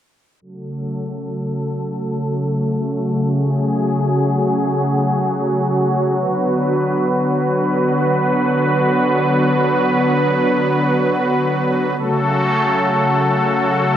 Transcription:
analog synth pad
0.42 C#3 F#3 A3 F#4 A4
3.31 G#4
6.20 D3 B3 B4
11.98 C#3 F#3 A3 F#4 A4

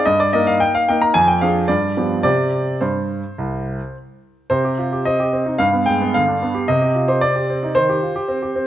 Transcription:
grand piano
0.06 G2 D#5
0.20 D5
0.33 A#3 D#4 A#4 D#5
0.47 F5
0.60 G5
0.75 F5
0.89 A#3 D#4 A#4 G5
1.02 A#5
1.14 F2 G#5
1.28 G5
1.41 F3 D4 G#4 F5
1.68 G2 D5
1.97 F3 B3 G4
2.23 C3 C4 G4 D5
2.81 G2 C5
3.38 C2
4.50 C3 C5
4.65 G4
4.78 F4
4.93 G4
5.05 C4 D#5
5.20 G4
5.33 C4
5.46 D#4
5.58 G2 F5
5.73 B3
5.86 G#3 G5
6.01 B3
6.14 D3 F5
6.28 D4
6.42 B3
6.55 G4
6.68 C3 D#5
6.82 G4
6.95 F4
7.08 G4 C5
7.21 C4 D5
7.36 G4
7.50 C4
7.63 D#4
7.75 D#3 C5
7.89 G4
8.02 F4
8.16 G4
8.28 C4
8.42 G4
8.56 C4

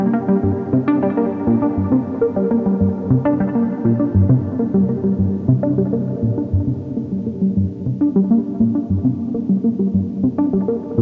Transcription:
synth arpeggio sound
0.14 A#3
0.28 G3
0.43 G2
0.73 C3
0.88 D4
1.03 G3
1.17 A#3
1.47 A#2
1.62 D4
1.77 G2
1.92 C3
2.21 A#3
2.36 G3
2.51 A#3
2.66 G3
2.81 G2
3.10 C3
3.25 D4
3.40 G3
3.55 A#3
3.85 A#2
4.00 D4
4.15 G2
4.29 C3
4.59 A#3
4.74 G3
4.89 A#3
5.04 G3
5.18 G2
5.48 C3
5.63 D4
5.78 G3
5.93 A#3
6.23 A#2
6.38 D4
6.52 G2
6.67 C3
6.97 A#3
7.12 G3
7.27 A#3
7.41 G3
7.56 G2
7.86 C3
8.01 D4
8.16 G3
8.31 A#3
8.60 A#2
8.75 D4
8.90 G2
9.05 C3
9.34 A#3
9.49 G3
9.64 A#3
9.79 G3
9.94 G2
10.23 C3
10.38 D4
10.53 G3
10.68 A#3
10.98 A#2

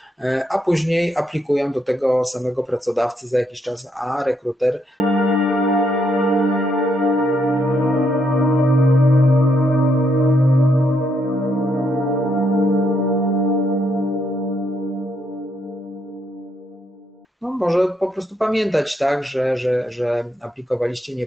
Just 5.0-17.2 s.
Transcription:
ambient pad
Already playing: G3 D4 A4 A#4 F5
7.08 C3 C4 D#4 D5
11.02 G3 D4 A4 A#4 F5

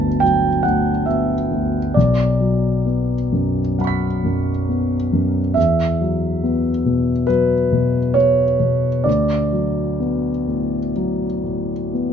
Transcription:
grand piano
Already playing: G1 D2 F#3 B3 A5 B5
0.20 F#3 G5
0.63 D2 F#5
1.06 B3 E5
1.51 D2
1.94 B1 D5
2.40 F#3
2.86 B3
3.32 F#2
3.79 F#3 F#5 B5
3.85 C#6 B6
4.24 F#2
4.69 B3
5.13 F#2
5.54 E2 E5
6.01 F#3
6.43 B3
6.86 B2
7.27 F#3 B4
7.72 B2
8.14 B3 C#5
8.60 B2
9.04 D2 D5
9.52 F#3
10.00 B3
10.47 A2
10.96 F#3
11.44 A2
11.93 B3

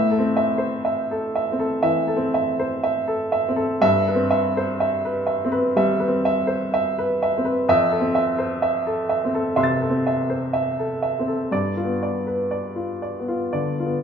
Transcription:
upright piano
Already playing: A2 E5
0.11 A4
0.19 C4
0.37 E5
0.58 C5
0.85 E5
1.11 A4
1.35 E5
1.52 C4
1.59 A4
1.83 E3 E5
2.08 A4
2.17 C4
2.34 E5
2.60 C5
2.83 E5
3.08 A4
3.32 E5
3.49 C4
3.56 A4
3.82 G2 E5
4.08 B4
4.15 C4
4.31 E5
4.57 C5
4.80 E5
5.05 B4
5.27 E5
5.45 C4
5.52 B4
5.76 G3 E5
6.00 B4
6.08 C4
6.25 E5
6.47 C5
6.74 E5
6.98 B4
7.23 E5
7.38 C4
7.45 B4
7.68 F2 E5
7.92 A4
8.01 C4
8.15 E5
8.39 C5
8.62 E5
8.87 A4
9.09 E5
9.25 C4
9.34 A4
9.56 C3 E5 C6 E6
9.63 A6
9.82 A4
9.89 C4
10.07 E5
10.30 C5
10.53 E5
10.79 A4
11.02 E5
11.19 C4
11.28 A4
11.52 G2 D5
11.77 F4
11.84 B3
12.03 D5
12.27 B4
12.51 D5
12.76 F4
13.02 D5
13.19 B3
13.28 F4
13.53 D3 D5
13.80 F4
13.86 B3

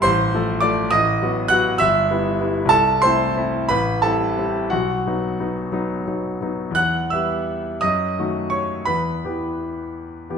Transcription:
grand piano
0.02 A1 C5 C6
0.34 F3 A3 A4
0.60 F3 A3 A4 D5 D6
0.91 A1 D#5 D#6
1.22 F#3 B3 F#4
1.48 F#3 B3 F#4 F#5 F#6
1.78 G1 E5 E6
2.11 G3 B3 E4
2.40 G3 B3 E4
2.65 C2 A5
2.70 A4
3.02 A3 C4 E4 C5 C6
3.37 A3 C4 E4
3.69 A1 B4 B5
4.02 G3 C4 E4 A4 A5
4.38 G3 C4 E4
4.70 B1 F#4 F#5
5.07 F#3 B3 D#4
5.40 F#3 B3 D#4
5.72 F#3 B3 D#4
6.07 F#3 B3 D#4
6.41 F#3 B3 D#4
6.71 E2
6.75 F#5 F#6
7.10 G3 B3 G4 E5 E6
7.81 F#2 D#5 D#6
8.19 D#3 A3 F#4
8.50 C#5 C#6
8.85 E2 B4 B5
9.25 E3 B3 G4
10.30 E3 B3 G4

